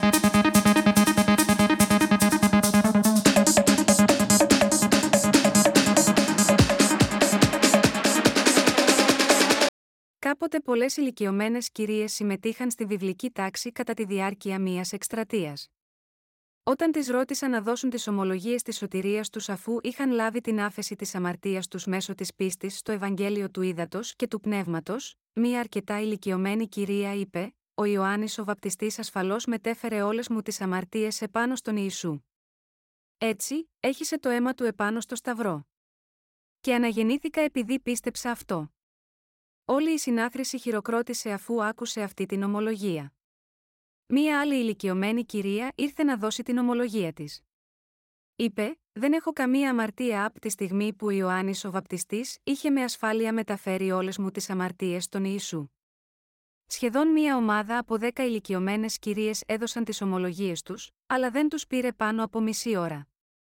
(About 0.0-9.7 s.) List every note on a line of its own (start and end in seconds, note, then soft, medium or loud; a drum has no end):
0.03 0.10 G#3 loud
0.13 0.17 D#4 medium
0.13 shaker medium
0.23 0.28 G#3 loud
0.23 shaker soft
0.34 0.41 G#3 loud
0.34 shaker soft
0.45 0.49 D#4 medium
0.55 0.59 G#3 loud
0.55 shaker medium
0.65 0.72 G#3 loud
0.65 shaker soft
0.76 0.80 D#4 medium
0.76 shaker soft
0.86 0.90 G#3 loud
0.96 1.03 G#3 loud
0.96 shaker medium
1.07 1.11 D#4 medium
1.07 shaker medium
1.17 1.22 G#3 loud
1.17 shaker soft
1.28 1.35 G#3 loud
1.38 1.42 D#4 medium
1.38 shaker medium
1.49 1.53 G#3 loud
1.49 shaker soft
1.59 1.66 G#3 loud
1.59 shaker soft
1.70 1.74 D#4 medium
1.80 1.84 G#3 loud
1.80 shaker medium
1.90 1.97 G#3 loud
1.90 shaker soft
2.00 2.05 D#4 medium
2.00 shaker soft
2.11 2.15 G#3 loud
2.21 2.28 G#3 loud
2.21 shaker medium
2.31 2.36 D#4 medium
2.31 shaker soft
2.42 2.47 G#3 loud
2.42 shaker soft
2.53 2.60 G#3 loud
2.63 2.70 G#3 medium
2.63 shaker medium
2.74 2.81 G#3 loud
2.74 shaker medium
2.84 2.91 A3 medium
2.84 shaker soft
2.95 3.01 G#3 medium
3.04 3.17 A3 medium
3.04 shaker medium
3.15 3.19 G#3 loud
3.15 shaker soft
3.26 3.30 G#3 loud
3.26 snare soft
3.26 closed hi-hat loud
3.26 riser medium
3.36 3.43 G#3 loud
3.36 closed hi-hat soft
3.36 percussion blips soft
3.47 3.51 D#4 medium
3.47 open hi-hat loud
3.57 3.61 G#3 loud
3.57 percussion blips medium
3.67 3.74 G#3 loud
3.67 snare soft
3.67 closed hi-hat loud
3.78 3.82 D#4 medium
3.78 closed hi-hat soft
3.88 3.92 G#3 loud
3.88 open hi-hat medium
3.88 percussion blips soft
3.99 4.06 G#3 loud
3.99 closed hi-hat soft
4.09 4.13 D#4 medium
4.09 snare medium
4.09 closed hi-hat loud
4.09 percussion blips medium
4.19 4.24 G#3 loud
4.19 closed hi-hat soft
4.30 4.37 G#3 loud
4.30 open hi-hat loud
4.40 4.44 D#4 medium
4.40 closed hi-hat soft
4.40 percussion blips soft
4.51 4.55 G#3 loud
4.51 snare medium
4.51 closed hi-hat loud
4.61 4.68 G#3 loud
4.61 closed hi-hat soft
4.61 percussion blips medium
4.72 4.76 D#4 medium
4.72 open hi-hat medium
4.82 4.86 G#3 loud
4.82 closed hi-hat soft
4.92 4.99 G#3 loud
4.92 snare medium
4.92 closed hi-hat loud
4.92 percussion blips soft
5.03 5.07 D#4 medium
5.03 closed hi-hat soft
5.13 5.17 G#3 loud
5.13 open hi-hat loud
5.13 percussion blips medium
5.24 5.30 G#3 loud
5.24 closed hi-hat soft
5.34 5.38 D#4 medium
5.34 snare medium
5.34 closed hi-hat medium
5.44 5.49 G#3 loud
5.44 closed hi-hat soft
5.44 percussion blips soft
5.55 5.62 G#3 loud
5.55 open hi-hat medium
5.65 5.69 D#4 medium
5.65 percussion blips medium
5.76 5.80 G#3 loud
5.76 snare medium
5.76 closed hi-hat loud
5.86 5.93 G#3 loud
5.86 closed hi-hat soft
5.97 6.01 D#4 medium
5.97 open hi-hat loud
5.97 percussion blips soft
6.07 6.11 G#3 loud
6.07 closed hi-hat soft
6.17 6.24 G#3 loud
6.17 snare medium
6.17 closed hi-hat loud
6.17 percussion blips medium
6.28 6.32 D#4 medium
6.28 closed hi-hat soft
6.38 6.42 G#3 loud
6.38 open hi-hat medium
6.49 6.56 G#3 loud
6.49 closed hi-hat soft
6.49 percussion blips soft
6.59 6.63 D#4 medium
6.59 kick loud
6.59 snare medium
6.59 closed hi-hat medium
6.69 6.74 G#3 loud
6.69 closed hi-hat soft
6.69 percussion blips medium
6.80 6.87 G#3 loud
6.80 snare medium
6.80 open hi-hat loud
6.90 6.94 D#4 medium
6.90 closed hi-hat soft
7.01 7.05 G#3 loud
7.01 kick loud
7.01 snare medium
7.01 closed hi-hat medium
7.01 percussion blips soft
7.11 7.18 G#3 loud
7.11 closed hi-hat soft
7.22 7.26 D#4 medium
7.22 snare medium
7.22 open hi-hat loud
7.22 percussion blips medium
7.32 7.36 G#3 loud
7.32 closed hi-hat soft
7.42 7.49 G#3 loud
7.42 kick loud
7.42 snare medium
7.42 closed hi-hat medium
7.53 7.57 D#4 medium
7.53 closed hi-hat soft
7.53 percussion blips soft
7.63 7.67 G#3 loud
7.63 snare medium
7.63 open hi-hat loud
7.74 7.80 G#3 loud
7.74 percussion blips medium
7.84 7.88 D#4 medium
7.84 kick loud
7.84 snare medium
7.84 closed hi-hat medium
7.94 7.99 G#3 loud
7.94 closed hi-hat soft
8.05 8.12 G#3 loud
8.05 snare medium
8.05 open hi-hat loud
8.05 percussion blips soft
8.15 8.19 D#4 medium
8.15 closed hi-hat soft
8.26 8.30 G#3 loud
8.26 kick loud
8.26 snare loud
8.26 closed hi-hat medium
8.26 percussion blips medium
8.36 8.43 G#3 loud
8.36 snare medium
8.36 closed hi-hat soft
8.47 8.51 D#4 medium
8.47 snare medium
8.47 open hi-hat loud
8.57 8.61 G#3 loud
8.57 snare medium
8.57 closed hi-hat soft
8.57 percussion blips soft
8.67 8.74 G#3 loud
8.67 kick loud
8.67 snare loud
8.67 closed hi-hat medium
8.78 8.82 D#4 medium
8.78 snare medium
8.78 closed hi-hat soft
8.78 percussion blips medium
8.88 8.92 G#3 loud
8.88 snare loud
8.88 open hi-hat loud
8.99 9.06 G#3 loud
8.99 snare medium
8.99 closed hi-hat soft
9.09 9.13 D#4 medium
9.09 kick loud
9.09 snare loud
9.09 closed hi-hat loud
9.09 percussion blips soft
9.19 9.24 G#3 loud
9.19 snare medium
9.19 closed hi-hat soft
9.30 9.40 G#3 medium
9.30 snare loud
9.30 open hi-hat loud
9.30 percussion blips medium
9.40 9.47 G3 medium
9.40 snare medium
9.40 closed hi-hat soft
9.51 9.63 A3 loud
9.51 kick loud
9.51 snare loud
9.51 closed hi-hat loud
9.61 9.68 G3 medium
9.61 snare medium
9.61 closed hi-hat soft
9.61 percussion blips soft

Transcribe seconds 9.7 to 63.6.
Κάποτε πολλές ηλικιωμένες κυρίες συμμετείχαν στη βιβλική τάξη κατά τη διάρκεια μίας εκστρατείας. Όταν τις ρώτησαν να δώσουν τις ομολογίες της σωτηρίας τους αφού είχαν λάβει την άφεση της αμαρτίας τους μέσω της πίστης στο Ευαγγέλιο του Ήδατος και του Πνεύματος, μία αρκετά ηλικιωμένη κυρία είπε: Ο Ιωάννης ο Βαπτιστής ασφαλώς μετέφερε όλες μου τις αμαρτίες επάνω στον Ιησού. Έτσι, έχισε το αίμα του επάνω στο Σταυρό. Και αναγεννήθηκα επειδή πίστεψα αυτό. Όλη η συνάθρηση χειροκρότησε αφού άκουσε αυτή την ομολογία. Μία άλλη ηλικιωμένη κυρία ήρθε να δώσει την ομολογία της. Είπε: Δεν έχω καμία αμαρτία από τη στιγμή που Ιωάννης ο Βαπτιστής είχε με ασφάλεια μεταφέρει όλες μου τις αμαρτίες στον Ιησού. Σχεδόν μία ομάδα από δέκα ηλικιωμένες κυρίες έδωσαν τις ομολογίες τους, αλλά δεν τους πήρε πάνω από μισή ώρα.